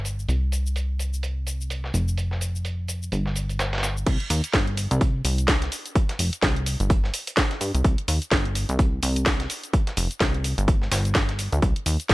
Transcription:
Already playing: analog synth bass G1
0.05 closed hi-hat, cabasa
0.19 cabasa
0.29 analog synth bass C2, closed hi-hat, cabasa
0.52 closed hi-hat, cabasa
0.66 cabasa
0.76 closed hi-hat, cabasa
0.99 closed hi-hat, cabasa
1.14 cabasa
1.23 closed hi-hat, cabasa
1.47 closed hi-hat, cabasa
1.61 cabasa
1.70 closed hi-hat, cabasa
1.84 snare
1.94 analog synth bass F1, closed hi-hat, cabasa
2.08 cabasa
2.18 closed hi-hat, cabasa
2.31 snare
2.41 closed hi-hat, cabasa
2.55 cabasa
2.65 closed hi-hat, cabasa
2.88 closed hi-hat, cabasa
3.03 cabasa
3.12 analog synth bass G1, closed hi-hat, cabasa
3.26 snare
3.36 closed hi-hat, cabasa
3.49 closed hi-hat, cabasa
3.59 snare, closed hi-hat, cabasa
3.73 snare, closed hi-hat
3.78 snare, closed hi-hat
3.83 snare, closed hi-hat, cabasa
3.97 cabasa
4.07 analog synth bass C2, kick, closed hi-hat, crash, cabasa
4.20 closed hi-hat
4.30 analog synth bass D#2, closed hi-hat, open hi-hat, cabasa
4.44 closed hi-hat, cabasa
4.54 analog synth bass G1, kick, snare, closed hi-hat, cabasa
4.67 closed hi-hat
4.77 closed hi-hat, open hi-hat, cabasa
4.91 analog synth bass C2, closed hi-hat, cabasa
5.01 kick, closed hi-hat, cabasa
5.25 analog synth bass C2, closed hi-hat, open hi-hat, cabasa
5.38 closed hi-hat, cabasa
5.48 kick, snare, closed hi-hat, cabasa
5.62 snare, closed hi-hat
5.72 closed hi-hat, open hi-hat, cabasa
5.86 closed hi-hat, cabasa
5.96 kick, closed hi-hat, cabasa
6.09 snare, closed hi-hat
6.19 analog synth bass F1, closed hi-hat, open hi-hat, cabasa
6.33 closed hi-hat, cabasa
6.42 analog synth bass C2, kick, snare, closed hi-hat, cabasa
6.56 closed hi-hat
6.66 closed hi-hat, open hi-hat, cabasa
6.80 analog synth bass G1, closed hi-hat, cabasa
6.90 kick, closed hi-hat, cabasa
7.04 snare
7.14 closed hi-hat, open hi-hat, cabasa
7.27 closed hi-hat, cabasa
7.37 kick, snare, closed hi-hat, cabasa
7.51 snare, closed hi-hat
7.61 analog synth bass G2, closed hi-hat, open hi-hat, cabasa
7.74 analog synth bass C2, closed hi-hat, cabasa
7.84 analog synth bass C2, kick, closed hi-hat, cabasa
7.98 closed hi-hat
8.08 analog synth bass D#2, closed hi-hat, open hi-hat, cabasa
8.22 closed hi-hat, cabasa
8.31 analog synth bass G1, kick, snare, closed hi-hat, cabasa
8.45 closed hi-hat
8.55 closed hi-hat, open hi-hat, cabasa
8.69 analog synth bass C2, closed hi-hat, cabasa
8.79 kick, closed hi-hat, cabasa
9.03 analog synth bass C2, closed hi-hat, open hi-hat, cabasa
9.16 closed hi-hat, cabasa
9.26 kick, snare, closed hi-hat, cabasa
9.40 snare, closed hi-hat
9.50 closed hi-hat, open hi-hat, cabasa
9.64 closed hi-hat, cabasa
9.73 kick, closed hi-hat, cabasa
9.87 snare, closed hi-hat
9.97 analog synth bass F1, closed hi-hat, open hi-hat, cabasa
10.11 closed hi-hat, cabasa
10.20 analog synth bass C2, kick, snare, closed hi-hat, cabasa
10.34 closed hi-hat
10.44 closed hi-hat, open hi-hat, cabasa
10.58 analog synth bass G1, closed hi-hat, cabasa
10.68 kick, closed hi-hat, cabasa
10.82 snare
10.92 analog synth bass G1, snare, closed hi-hat, open hi-hat, cabasa
11.05 closed hi-hat, cabasa
11.15 kick, snare, closed hi-hat, cabasa
11.29 snare, closed hi-hat
11.39 closed hi-hat, open hi-hat, cabasa
11.52 analog synth bass D2, closed hi-hat, cabasa
11.62 analog synth bass C2, kick, closed hi-hat, cabasa
11.76 closed hi-hat
11.86 analog synth bass D#2, closed hi-hat, open hi-hat, cabasa
12.00 closed hi-hat, cabasa
12.09 analog synth bass G1, kick, snare, closed hi-hat

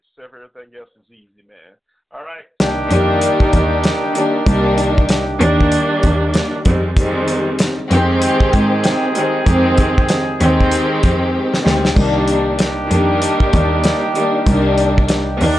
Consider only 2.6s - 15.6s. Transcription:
Already playing: cello C2, horn section D#3 D4 G4, string section D4
2.60 snare
2.88 cello F2, string section D#3 G3 A#3 D4, closed hi-hat
3.21 closed hi-hat
3.40 kick
3.53 cello D#2, kick, closed hi-hat
3.84 snare, closed hi-hat
4.13 string section D#3 G3 A#3 D4, closed hi-hat
4.46 cello C2, string section D#3 G3 A#3 D4, kick, closed hi-hat
4.78 closed hi-hat
4.98 kick
5.09 snare, closed hi-hat
5.38 cello D#2, string section D#3 G3 A#3 D4, closed hi-hat
5.61 kick
5.72 closed hi-hat
6.03 cello D#2, kick, closed hi-hat
6.34 snare, closed hi-hat
6.65 cello F2, string section D#3 G3 G#3 C4, kick, closed hi-hat
6.96 string section D#3 G3 G#3 C4, kick, closed hi-hat
7.28 closed hi-hat
7.59 snare, closed hi-hat
7.90 cello F2, string section D#3 G#3 C4 G4, horn section D#3 C4 G#4, closed hi-hat
8.22 closed hi-hat
8.40 kick
8.53 cello G#2, kick, closed hi-hat
8.84 snare, closed hi-hat
9.15 string section D#3 G3 G#3 C4, closed hi-hat
9.45 cello F2, string section D#3 G#3 C4 G4, kick, closed hi-hat
9.77 kick, closed hi-hat
9.98 kick
10.09 snare, closed hi-hat
10.40 cello D#2, string section D#3 G#3 C4 G4, closed hi-hat
10.60 kick
10.72 closed hi-hat
11.03 cello F2, kick, closed hi-hat
11.54 snare
11.63 cello D2, string section D#3 G3 G#3 C4, snare
11.85 snare
11.95 cello C2, string section D#3 G3 A#3 D4, horn section D#3 D4 G4, kick, splash
12.28 closed hi-hat
12.59 snare, closed hi-hat
12.89 cello F2, string section D#3 G3 A#3 D4, closed hi-hat
13.22 closed hi-hat
13.40 kick
13.53 cello D#2, kick, closed hi-hat
13.84 snare, closed hi-hat
14.14 string section D#3 G3 A#3 D4, closed hi-hat
14.46 cello C2, string section D#3 G3 A#3 D4, kick, closed hi-hat
14.78 closed hi-hat
14.98 kick
15.08 snare, closed hi-hat
15.38 cello D#2, string section D#3 G3 A#3 D4, open hi-hat

